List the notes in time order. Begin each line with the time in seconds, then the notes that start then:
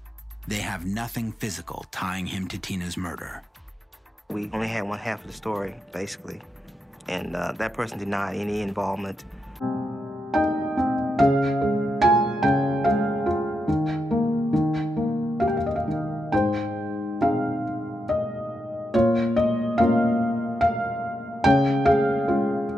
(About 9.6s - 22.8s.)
Already playing: C3 G3 C4 D#5 G#5
10.34 D#4 D#5 G5
10.77 C4
11.19 C#3 G#4 F5
11.61 G#3
12.02 F4 G#5
12.43 C#3 G5
12.84 G#3 G#4 F5
13.26 F4
13.68 D#3
14.11 A#3
14.53 D#3
14.96 A#3
15.40 G4 F5
15.48 G5
15.57 F5
15.66 D#5
15.76 F5
15.88 D#3
16.32 G#2 C5 G5
17.21 C4 D#4 G#4 F5
18.09 D#5
18.94 A#2 F4 C#5
19.36 D#5
19.78 A#3 C#4 F4 F5
20.61 F5
21.44 C#3 C#5 G5
21.85 G#4 F5
22.28 G#3 C#4 F4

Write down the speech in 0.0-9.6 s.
They have nothing physical tying him to Tina's murder. We only had one half of the story, basically. And uh, that person denied any involvement